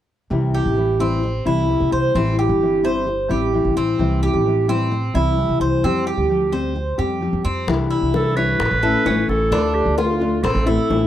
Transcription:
0.30 upright bass C2, nylon-string guitar C3 E3 G3 C4 E4
0.54 cuban tres G4
0.65 upright bass A1
0.76 nylon-string guitar E3 G3 C4 E4
1.00 nylon-string guitar E3 G3 C4 E4, cuban tres C4
1.23 muted nylon-string guitar stroke
1.45 upright bass C2, nylon-string guitar E3 G3 C4 E4, cuban tres E4
1.68 nylon-string guitar E3 G3 C4 E4
1.80 upright bass C2
1.92 upright bass C2, cuban tres C5
2.15 upright bass A1, nylon-string guitar E3 G3 C4 E4, cuban tres C4
2.39 cuban tres G4
2.49 upright bass G1
2.61 nylon-string guitar E3 G3 C4 E4
2.84 nylon-string guitar G3 C4 E4, cuban tres C5
3.07 muted nylon-string guitar stroke
3.29 upright bass A1, nylon-string guitar G3 C4 E4, cuban tres G4
3.53 nylon-string guitar E3 G3 C4 E4
3.65 upright bass A1
3.76 upright bass A1, cuban tres C4
3.98 upright bass C2, nylon-string guitar C3 E3 G3 C4 E4
4.23 cuban tres G4
4.34 upright bass A1
4.45 nylon-string guitar E3 G3 C4 E4
4.68 nylon-string guitar E3 G3 C4 E4, cuban tres C4
4.91 muted nylon-string guitar stroke
5.14 upright bass C2, nylon-string guitar E3 G3 C4 E4, cuban tres E4
5.38 nylon-string guitar E3 G3 C4 E4
5.49 upright bass C2
5.60 upright bass C2, cuban tres C5
5.83 upright bass F2, nylon-string guitar F3 G3 C4 G4, cuban tres C4
6.07 cuban tres G4
6.18 upright bass D2
6.29 nylon-string guitar F3 G3 C4 G4
6.52 nylon-string guitar G3 C4 G4, cuban tres C5
6.75 muted nylon-string guitar stroke
6.98 upright bass F2, nylon-string guitar G3 C4 G4, cuban tres G4
7.21 nylon-string guitar F3 G3 C4 G4
7.33 upright bass F2
7.44 upright bass F2, cuban tres C4
7.67 upright bass C2, nylon-string guitar C3 E3 G3 D4 E4, high bongo
7.90 cuban tres E4
8.02 upright bass C2
8.13 nylon-string guitar E3 G3 D4 E4, clarinet A4, high bongo
8.36 nylon-string guitar E3 G3 D4 E4, clarinet B4, cuban tres C#5, high bongo
8.59 upright bass A1, muted nylon-string guitar stroke, high bongo
8.71 upright bass A1
8.83 nylon-string guitar A3 C#4 E4, cuban tres A4, high bongo
9.05 upright bass A1, nylon-string guitar E3 A3 C#4 E4, cuban tres C#4, high bongo, low bongo
9.28 upright bass A1, clarinet A4, high bongo
9.51 upright bass D2, nylon-string guitar D3 A3 D4 F4, cuban tres D4, high bongo
9.75 clarinet G4
9.86 upright bass D2
9.97 nylon-string guitar D3 A3 D4 F4, clarinet F4, cuban tres F4, high bongo
10.20 nylon-string guitar A3 D4 F4, high bongo
10.43 upright bass A1, cuban tres C4, clarinet A4, muted nylon-string guitar stroke, high bongo
10.55 upright bass A1
10.66 nylon-string guitar A3 C4 E4, cuban tres E4, clarinet A4, high bongo
10.89 upright bass A1, nylon-string guitar E3 A3 C4 E4, high bongo, low bongo

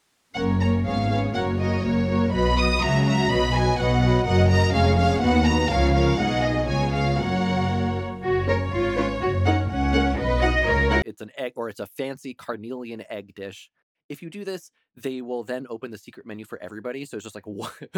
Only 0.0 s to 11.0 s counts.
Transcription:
0.35 double bass section F#1, cello section F#2, viola section A#3 C#4, violin section A#4 C#5 F#5
0.61 viola section A#3 C#4, violin section A#4 C#5 A#5
0.86 double bass section G#1, cello section G#2, viola section B3 C#4, violin section G#4 C#5 F5
1.10 viola section B3 C#4, violin section G#4 C#5 F5
1.35 double bass section F#1, cello section F#2, viola section A#3 F#4, violin section A#4 C#5 F#5
1.59 viola section A#3 F#4, violin section A#4 C#5 D#5
1.84 double bass section F#1, cello section F#2, viola section A#3 F#4, violin section A#4 C#5
2.08 viola section A#3 F#4, violin section A#4 C#5
2.32 double bass section B1, cello section B2, viola section F#3 F#4, violin section B4 D#5 B5
2.57 viola section F#3 F#4, violin section B4 D#5 D#6
2.82 double bass section C#2, cello section C#3, viola section F#3 F#4, violin section F#4 E5 A#5
3.06 viola section F#3 F#4, violin section F#4 E5 A#5
3.30 double bass section B1, cello section B2, viola section F#3 F#4, violin section B4 D#5 B5
3.54 viola section F#3 F#4, violin section B4 D#5 G#5
3.78 double bass section B1, cello section B2, viola section F#3 F#4, violin section B4 D#5 F#5
4.02 viola section F#3 F#4, violin section B4 D#5
4.26 double bass section F#1, cello section F#2, viola section F#3 F#4, violin section A#4 D#5 F#5
4.50 viola section F#3 F#4, violin section A#4 D#5 A#5
4.74 double bass section F1, cello section F2, viola section G#3 C#4, violin section G#4 C#5 F5
4.98 viola section G#3 C#4, violin section G#4 C#5 F5
5.21 double bass section D#2, cello section D#2, viola section B3 D#4, violin section F#4 B4 F#5
5.45 viola section B3 D#4, violin section F#4 B4 A#5
5.70 double bass section C#2, cello section C#3, viola section F3 F4, violin section A#4 C#5 F5
5.94 viola section F3 F4, violin section A#4 C#5 F5
6.18 double bass section B1, cello section B2, viola section G#3 D#4, violin section G#4 D#5 F#5
6.43 viola section A#3, violin section D#5
6.68 double bass section C#2, cello section C#3, viola section B3 F4, violin section G#4 C#5 G#5
6.94 violin section F5
7.19 double bass section F#1, cello section F#2, viola section A#3 F#4, violin section A#4 C#5 F#5
8.23 double bass section F#1, cello section F#4, violin section C#5
8.48 viola section C#4 A#4, cello section A#4, violin section C#5
8.73 double bass section G#1, cello section F4
8.97 viola section C#4 B4, cello section F4, violin section C#5
9.22 double bass section F#1, cello section F#4
9.45 viola section C#4 A#4, cello section D#4, violin section F#5
9.70 double bass section C#2, cello section C#4, violin section F#5
9.93 viola section C#4 A#4, violin section F#5
10.17 double bass section B1, cello section B4, violin section D#5
10.41 viola section D#4 F#4, cello section D#5, violin section F#5
10.66 double bass section C#2, cello section A#4, violin section C#5
10.89 viola section E4 F#4, cello section A#4, violin section F#5

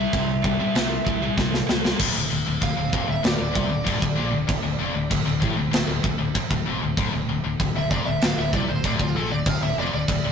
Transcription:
Already playing: distorted electric guitar C3 G3, lead electric guitar E5
0.13 fingered electric bass C2, distorted electric guitar C3 G3, kick, china
0.44 distorted electric guitar C3 G3, kick
0.59 distorted electric guitar C3 G3
0.75 fingered electric bass C2, distorted electric guitar C3 G3, snare, china
1.06 fingered electric bass C2, distorted electric guitar C3 G3, kick
1.22 distorted electric guitar C3 G3
1.38 fingered electric bass C2, distorted electric guitar C3 G3, kick, snare
1.54 snare
1.69 fingered electric bass C#2, distorted electric guitar C3 G3, snare
1.85 distorted electric guitar C3 G3, snare
1.99 fingered electric bass D1, distorted electric guitar D2, kick, crash
2.15 fingered electric bass D1, distorted electric guitar D2
2.30 fingered electric bass D1, distorted electric guitar D2
2.46 fingered electric bass D1, distorted electric guitar D2
2.61 fingered electric bass D1, distorted electric guitar D2, lead electric guitar F5, kick, crash
2.77 fingered electric bass D1, distorted electric guitar D2
2.93 fingered electric bass F1, distorted electric guitar F2, kick
3.07 fingered electric bass D1, distorted electric guitar D2, lead electric guitar E5
3.23 fingered electric bass D1, distorted electric guitar D2, lead electric guitar D5, snare, crash
3.38 fingered electric bass D1, distorted electric guitar D2
3.53 fingered electric bass C2, distorted electric guitar C3, kick
3.69 fingered electric bass D1, distorted electric guitar D2
3.84 fingered electric bass D1, distorted electric guitar D2, kick, crash
4.00 fingered electric bass D1, distorted electric guitar D2, kick
4.15 fingered electric bass A#1, distorted electric guitar A#2
4.31 fingered electric bass D1, distorted electric guitar D2
4.47 fingered electric bass D1, distorted electric guitar D2, kick, crash
4.63 fingered electric bass D1, distorted electric guitar D2
4.79 fingered electric bass F1, distorted electric guitar F2
4.94 fingered electric bass D1, distorted electric guitar D2
5.10 fingered electric bass D1, distorted electric guitar D2, kick, crash
5.26 fingered electric bass D1, distorted electric guitar D2
5.41 fingered electric bass A1, distorted electric guitar A2, kick
5.57 fingered electric bass D1, distorted electric guitar D2
5.71 fingered electric bass D1, distorted electric guitar D2, snare, crash
5.87 fingered electric bass D1, distorted electric guitar D2
6.03 fingered electric bass D1, distorted electric guitar D2, kick
6.18 fingered electric bass D1, distorted electric guitar D2
6.35 muted distorted electric guitar stroke, muted fingered electric bass stroke, kick, crash
6.51 fingered electric bass D1, distorted electric guitar D2, kick
6.66 fingered electric bass F1, distorted electric guitar F2
6.82 fingered electric bass D1, distorted electric guitar D2
6.97 fingered electric bass D1, distorted electric guitar D2, kick, crash
7.13 fingered electric bass D1, distorted electric guitar D2
7.28 fingered electric bass D1, distorted electric guitar D2
7.44 fingered electric bass D1, distorted electric guitar D2
7.60 fingered electric bass D1, distorted electric guitar D2, kick, crash
7.75 fingered electric bass D1, distorted electric guitar D2, lead electric guitar E5
7.91 fingered electric bass F1, distorted electric guitar F2, lead electric guitar D5, kick
8.06 fingered electric bass D1, distorted electric guitar D2, lead electric guitar E5
8.21 fingered electric bass D1, distorted electric guitar D2, lead electric guitar F5, snare, crash
8.38 fingered electric bass D1, distorted electric guitar D2, lead electric guitar E5
8.53 fingered electric bass C2, distorted electric guitar C3, lead electric guitar D5, kick
8.69 fingered electric bass D1, distorted electric guitar D2, lead electric guitar C5
8.84 fingered electric bass D1, distorted electric guitar D2, lead electric guitar D5, kick, crash
8.99 fingered electric bass D1, distorted electric guitar D2, lead electric guitar F4, kick
9.15 fingered electric bass A#1, distorted electric guitar A#2, lead electric guitar A4
9.31 fingered electric bass D1, distorted electric guitar D2, lead electric guitar D5
9.46 fingered electric bass D1, distorted electric guitar D2, lead electric guitar F5, kick, crash
9.62 fingered electric bass D1, distorted electric guitar D2, lead electric guitar E5
9.78 fingered electric bass F1, distorted electric guitar F2, lead electric guitar D5
9.93 fingered electric bass D1, distorted electric guitar D2, lead electric guitar D5
10.08 fingered electric bass D1, distorted electric guitar D2, kick, crash
10.24 fingered electric bass D1, distorted electric guitar D2

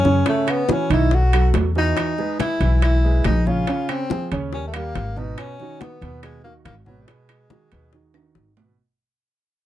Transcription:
Already playing: upright bass F#2, tenor saxophone C#4
0.05 grand piano C#3 C#4 C#5, high bongo, high conga
0.26 grand piano C#3 C#4 C#5, tenor saxophone A3, high bongo, high conga, high timbale
0.47 tenor saxophone B3, high bongo, high conga, high timbale, claves
0.68 grand piano E3 E4 F#4, high bongo, high conga
0.73 tenor saxophone C#4
0.90 upright bass B1, grand piano D#3 D#4 D#5, tenor saxophone E4, high bongo, high conga, high timbale
1.11 grand piano F#3 F#4 A4, tenor saxophone F#4, high bongo, high conga
1.33 grand piano F#3 F#4 A4, high conga, high timbale, claves
1.54 upright bass E2, high bongo, low bongo, high conga, high timbale, low timbale
1.75 grand piano E3 F#4 D#5, tenor saxophone D#4, high bongo
1.97 high bongo, high conga, high timbale, claves
2.18 grand piano G#3 G#4 B4, high bongo, high conga
2.40 tenor saxophone E4, high bongo, high conga, high timbale
2.60 upright bass B1, grand piano E3 E4 E5, high bongo, high conga, high timbale
2.82 tenor saxophone E4, high bongo, high conga, high timbale, claves
3.04 grand piano G#3 G#4 B4, high conga
3.24 upright bass A#1, tenor saxophone D#4, high bongo, low bongo, high conga, high timbale, low timbale, claves
3.46 grand piano C#3 C#4 C#5, tenor saxophone F4, high bongo, high conga
3.67 grand piano C#3 C#4 C#5, high bongo, high conga, high timbale
3.89 tenor saxophone C4, high bongo, high conga, high timbale, claves
4.10 grand piano F3 F4 G#4, high bongo, high conga
4.32 upright bass D#2, grand piano C#3 C#4 C#5, high bongo, high conga, high timbale
4.53 grand piano G3 G4 A#4, tenor saxophone C#4, high bongo, high conga
4.67 tenor saxophone A3
4.74 grand piano G3 G4 A#4, tenor saxophone A#3, high conga, high timbale, claves
4.95 upright bass G#1, high bongo, low bongo, high conga, high timbale
5.16 grand piano B2 B3 B4, tenor saxophone D#4, high bongo, high conga
5.38 tenor saxophone C#4, high bongo, high conga, high timbale, claves
5.60 grand piano D#3 D#4 F#4, high bongo, high conga
5.81 tenor saxophone B3, high bongo, high conga, high timbale
6.01 upright bass D#2, grand piano B2 B3 B4, high bongo, high conga, high timbale
6.23 tenor saxophone G#3, high bongo, high conga, high timbale, claves
6.44 grand piano D#3 D#4 F#4, tenor saxophone A#3, high conga
6.65 upright bass G#1, tenor saxophone A#3, high bongo, low bongo, high conga, high timbale, claves
6.86 grand piano B2 B3 B4, tenor saxophone F#3, high bongo, high conga
7.02 tenor saxophone G3
7.07 grand piano B2 B3 B4, tenor saxophone G#3, high bongo, high conga, high timbale
7.29 high bongo, high conga, high timbale, claves
7.50 grand piano D#3 D#4 F#4, high bongo, high conga
7.72 upright bass D#2, grand piano B2 B3 B4, high bongo, high conga, high timbale
7.93 grand piano D#3 D#4 F#4, high bongo, high conga
8.14 grand piano D#3 D#4 F#4, high conga, high timbale, claves
8.35 upright bass G#1, high bongo, low bongo
8.57 grand piano B2 B3 B4, high bongo, low timbale

